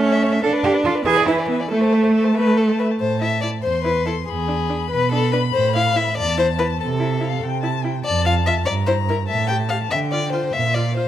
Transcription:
0.00 0.42 A3 loud
0.00 0.35 C#4 medium
0.00 0.14 C#5 medium
0.00 0.13 E5 medium
0.12 0.24 C#5 medium
0.12 0.24 E5 medium
0.22 0.34 C#5 medium
0.22 0.34 E5 medium
0.32 0.42 C#5 soft
0.32 0.43 E5 medium
0.42 0.98 D4 medium
0.42 0.51 A4 loud
0.42 0.55 A4 medium
0.42 0.53 F5 medium
0.52 0.65 B4 medium
0.52 0.65 D5 medium
0.63 0.72 G4 loud
0.63 0.76 A4 medium
0.63 0.76 F5 medium
0.74 0.85 B4 medium
0.74 0.85 D5 medium
0.84 0.92 F4 loud
0.84 0.97 A4 medium
0.84 0.96 F5 medium
0.95 1.05 B4 medium
0.95 1.05 D5 medium
1.05 1.62 E3 medium
1.05 1.26 G#4 loud
1.05 1.19 B4 medium
1.05 1.17 E5 medium
1.15 1.29 D5 medium
1.15 1.29 G#5 medium
1.27 1.35 E4 medium
1.27 1.41 B4 medium
1.27 1.40 E5 medium
1.39 1.48 D5 medium
1.39 1.48 G#5 medium
1.47 1.55 B3 medium
1.47 1.62 B4 soft
1.47 1.61 E5 medium
1.59 1.70 D5 medium
1.59 1.70 G#5 soft
1.69 2.76 A3 medium
1.69 2.28 A3 medium
1.69 1.83 A4 medium
1.69 1.85 E5 medium
1.81 1.95 C5 medium
1.81 1.94 A5 medium
1.93 2.04 A4 soft
1.93 2.05 E5 medium
2.03 2.13 C5 medium
2.03 2.13 A5 medium
2.14 2.26 A4 medium
2.14 2.26 E5 medium
2.24 2.35 C5 medium
2.24 2.37 A5 medium
2.35 2.93 A3 medium
2.35 2.59 B4 medium
2.35 2.48 E5 medium
2.47 2.57 A5 medium
2.58 2.79 A4 medium
2.58 2.70 E5 medium
2.69 2.81 A5 soft
2.79 2.87 B4 medium
2.79 2.92 E5 medium
2.91 3.00 A5 soft
3.00 3.53 A2 medium
3.00 3.21 C5 medium
3.00 3.60 A5 medium
3.21 3.28 E4 soft
3.21 3.41 E5 medium
3.42 3.50 E4 soft
3.42 3.50 D5 medium
3.63 4.17 E2 medium
3.63 3.84 C5 medium
3.63 4.30 C6 medium
3.84 3.92 E4 soft
3.84 4.06 B4 medium
4.06 4.13 E4 soft
4.06 4.15 A4 medium
4.28 4.81 E2 medium
4.28 4.90 G#4 medium
4.28 6.17 B5 medium
4.48 4.55 D4 medium
4.70 4.77 D4 soft
4.90 5.44 B2 medium
4.90 5.11 B4 medium
5.12 5.19 D4 soft
5.12 5.32 A4 medium
5.33 5.40 D4 medium
5.33 5.41 B4 medium
5.53 6.07 A2 medium
5.53 5.75 C5 medium
5.75 5.82 E4 medium
5.75 5.98 F5 medium
5.95 6.02 E4 medium
5.95 6.17 E5 medium
6.17 6.70 E2 medium
6.17 6.38 D5 loud
6.17 6.79 A5 medium
6.37 6.44 E4 medium
6.37 6.47 C5 medium
6.58 6.65 E4 medium
6.58 6.67 B4 medium
6.80 7.33 C3 medium
6.80 7.42 A4 medium
6.80 6.88 A5 medium
7.00 7.06 E4 medium
7.00 7.24 E5 medium
7.20 7.27 E4 medium
7.20 7.44 F5 medium
7.43 7.95 C3 medium
7.43 7.62 G5 medium
7.63 7.70 E4 medium
7.63 7.85 A5 medium
7.84 7.91 E4 medium
7.84 8.04 G5 medium
8.05 8.57 F2 medium
8.05 8.24 D5 medium
8.05 8.68 A5 medium
8.26 8.32 F4 medium
8.26 8.34 F5 medium
8.46 8.53 F4 medium
8.46 8.54 E5 medium
8.66 9.19 G2 medium
8.66 8.74 D5 medium
8.66 9.29 A#5 medium
8.87 8.94 E4 medium
8.87 8.95 C5 medium
9.09 9.16 E4 medium
9.09 9.17 A#4 medium
9.29 9.81 A2 medium
9.29 9.47 E5 medium
9.29 9.92 A5 medium
9.48 9.57 G4 soft
9.48 9.56 G5 medium
9.69 9.77 G4 soft
9.69 9.77 F5 medium
9.91 10.43 D3 medium
9.91 9.99 E5 medium
9.91 10.54 G5 medium
10.12 10.19 F4 soft
10.12 10.32 D5 medium
10.32 10.39 F4 soft
10.32 10.54 C5 medium
10.52 11.08 A#2 medium
10.52 10.76 E5 medium
10.52 11.08 F5 medium
10.74 10.81 F4 soft
10.74 10.96 D5 medium
10.96 11.03 F4 soft
10.96 11.08 C5 medium

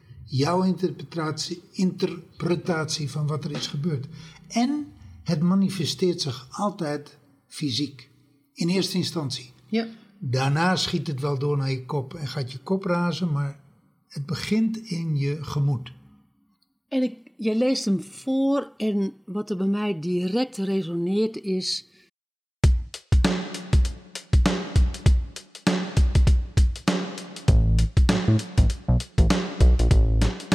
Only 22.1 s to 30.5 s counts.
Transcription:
22.64 kick loud
22.64 closed hi-hat medium
22.94 closed hi-hat medium
23.12 kick medium
23.12 closed hi-hat soft
23.24 snare loud
23.24 closed hi-hat medium
23.54 closed hi-hat medium
23.73 kick medium
23.73 closed hi-hat medium
23.85 closed hi-hat medium
24.15 closed hi-hat medium
24.33 kick medium
24.33 closed hi-hat soft
24.46 snare loud
24.46 closed hi-hat medium
24.76 kick medium
24.76 closed hi-hat medium
24.94 closed hi-hat medium
25.06 kick loud
25.06 closed hi-hat medium
25.36 closed hi-hat medium
25.55 closed hi-hat soft
25.67 snare loud
25.67 closed hi-hat medium
25.97 kick medium
25.97 closed hi-hat medium
26.15 kick medium
26.15 closed hi-hat medium
26.27 kick loud
26.27 closed hi-hat medium
26.57 kick medium
26.57 closed hi-hat medium
26.76 closed hi-hat soft
26.88 snare loud
26.88 closed hi-hat medium
27.18 closed hi-hat medium
27.36 closed hi-hat medium
27.48 27.84 A1 loud
27.48 kick loud
27.48 closed hi-hat medium
27.79 closed hi-hat medium
27.97 kick medium
27.97 closed hi-hat soft
28.09 28.17 A2 soft
28.09 snare loud
28.09 closed hi-hat medium
28.28 28.37 A2 medium
28.39 closed hi-hat medium
28.58 28.67 A1 medium
28.58 kick medium
28.58 closed hi-hat medium
28.70 closed hi-hat medium
28.88 28.97 B1 loud
29.00 closed hi-hat medium
29.18 29.27 A1 medium
29.18 kick medium
29.18 closed hi-hat soft
29.30 snare loud
29.30 closed hi-hat medium
29.60 29.74 B1 medium
29.60 kick medium
29.60 closed hi-hat medium
29.79 29.88 A#1 medium
29.79 closed hi-hat medium
29.91 30.27 A1 loud
29.91 kick loud
29.91 closed hi-hat medium
30.22 snare medium
30.22 closed hi-hat medium
30.40 closed hi-hat soft

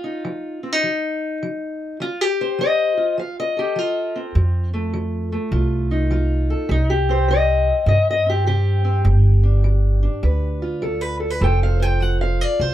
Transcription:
0.00 0.19 F3 medium
0.00 0.63 D#4 soft
0.00 0.77 F4 medium
0.25 0.79 F3 medium
0.63 0.72 C4 soft
0.72 2.00 D#4 soft
0.83 1.37 F3 medium
1.43 1.96 F3 medium
2.00 2.54 F3 medium
2.00 2.21 F4 medium
2.21 2.97 G4 medium
2.41 3.18 C5 medium
2.59 3.13 F3 medium
2.59 3.18 D#5 loud
2.97 3.57 F4 soft
3.17 3.72 F3 medium
3.17 3.38 F5 medium
3.40 4.16 D#5 loud
3.57 3.78 G4 medium
3.57 4.33 A4 soft
3.76 4.30 F3 medium
3.76 5.51 F4 medium
4.16 4.73 C4 soft
4.35 5.36 F2 medium
4.35 4.89 F3 medium
4.74 5.31 A3 soft
4.93 5.48 F3 medium
5.32 6.67 A3 soft
5.52 6.53 C2 medium
5.52 6.06 F3 medium
5.52 6.10 F4 soft
5.91 6.67 D#4 soft
6.11 6.65 F3 medium
6.11 6.67 F4 soft
6.50 6.70 A4 soft
6.69 7.70 C2 medium
6.69 7.24 C3 medium
6.69 6.90 D#4 medium
6.90 7.68 G4 medium
7.09 8.25 C4 soft
7.09 7.29 C5 medium
7.28 7.83 C3 medium
7.28 7.87 D#5 medium
7.86 9.06 G2 medium
7.86 8.42 C3 medium
7.86 8.07 D#5 medium
8.11 8.28 D#5 medium
8.26 8.83 C4 soft
8.26 8.46 G4 medium
8.46 9.01 C3 medium
8.46 10.62 G4 medium
8.84 9.05 C4 soft
9.05 10.06 G1 medium
9.05 9.60 G3 medium
9.43 10.01 D4 soft
9.64 10.19 G3 medium
10.03 11.39 D4 soft
10.23 11.43 D2 medium
10.23 10.78 G3 medium
10.23 10.82 B4 soft
10.62 11.39 F4 soft
10.82 11.37 G3 medium
10.82 11.01 A4 soft
11.01 11.20 B4 soft
11.20 11.30 A4 soft
11.30 11.41 B4 soft
11.40 12.43 F1 medium
11.40 11.96 F3 medium
11.40 12.73 F4 soft
11.40 12.73 A4 soft
11.40 11.79 C5 soft
11.40 11.62 G5 medium
11.63 11.82 F5 medium
11.80 12.41 C5 soft
11.80 12.02 G5 medium
12.00 12.55 F3 medium
12.00 12.21 F#5 medium
12.21 12.73 F5 medium
12.41 12.61 D5 loud
12.60 12.73 C2 medium
12.60 12.73 F3 medium
12.60 12.73 C5 medium

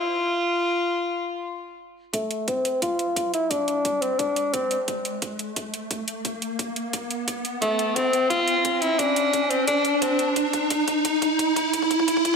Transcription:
0.00 1.79 F4 loud
2.14 2.46 A3 medium
2.14 kick medium
2.14 closed hi-hat medium
2.14 riser medium
2.31 closed hi-hat medium
2.48 2.80 C4 loud
2.48 kick medium
2.48 closed hi-hat medium
2.65 closed hi-hat medium
2.82 3.30 F4 loud
2.82 kick medium
2.82 closed hi-hat medium
2.99 closed hi-hat medium
3.16 kick medium
3.16 closed hi-hat medium
3.34 3.52 E4 loud
3.34 closed hi-hat medium
3.51 4.03 D4 loud
3.51 kick medium
3.51 closed hi-hat medium
3.68 closed hi-hat medium
3.85 kick medium
3.85 closed hi-hat medium
4.02 4.21 C4 medium
4.02 closed hi-hat medium
4.19 4.55 D4 loud
4.19 kick medium
4.19 closed hi-hat medium
4.36 closed hi-hat medium
4.53 4.80 C4 medium
4.53 kick medium
4.53 closed hi-hat medium
4.71 closed hi-hat medium
4.88 kick medium
4.88 closed hi-hat medium
5.05 closed hi-hat medium
5.22 kick medium
5.22 closed hi-hat medium
5.39 closed hi-hat medium
5.56 kick medium
5.56 closed hi-hat medium
5.74 closed hi-hat medium
5.91 kick medium
5.91 closed hi-hat medium
6.08 closed hi-hat medium
6.25 kick medium
6.25 closed hi-hat medium
6.42 closed hi-hat medium
6.59 kick medium
6.59 closed hi-hat medium
6.76 closed hi-hat medium
6.93 kick medium
6.93 closed hi-hat medium
7.11 closed hi-hat medium
7.28 kick medium
7.28 closed hi-hat medium
7.45 closed hi-hat medium
7.62 7.98 A3 loud
7.62 kick loud
7.62 closed hi-hat medium
7.79 closed hi-hat medium
7.96 8.29 C4 loud
7.96 kick loud
7.96 closed hi-hat medium
8.13 closed hi-hat medium
8.30 8.83 F4 loud
8.30 kick loud
8.30 closed hi-hat medium
8.48 closed hi-hat medium
8.65 kick loud
8.65 closed hi-hat medium
8.81 9.00 E4 loud
8.81 closed hi-hat medium
8.98 9.51 D4 loud
8.98 kick loud
8.98 closed hi-hat medium
9.16 closed hi-hat medium
9.33 kick loud
9.33 closed hi-hat medium
9.50 9.67 C4 medium
9.50 closed hi-hat medium
9.67 10.03 D4 loud
9.67 kick loud
9.67 closed hi-hat medium
9.85 closed hi-hat medium
10.02 10.28 C4 medium
10.02 kick loud
10.02 closed hi-hat medium
10.19 closed hi-hat medium
10.36 kick loud
10.36 closed hi-hat medium
10.53 kick loud
10.53 closed hi-hat medium
10.70 kick loud
10.70 closed hi-hat medium
10.88 kick loud
10.88 closed hi-hat medium
11.05 kick loud
11.05 closed hi-hat medium
11.22 kick loud
11.22 closed hi-hat medium
11.39 kick loud
11.39 closed hi-hat loud
11.56 kick loud
11.56 closed hi-hat medium
11.73 kick loud
11.73 closed hi-hat loud
11.82 kick medium
11.91 kick loud
11.91 closed hi-hat medium
12.00 kick medium
12.08 kick loud
12.08 closed hi-hat loud
12.17 kick medium
12.25 kick loud
12.25 closed hi-hat medium

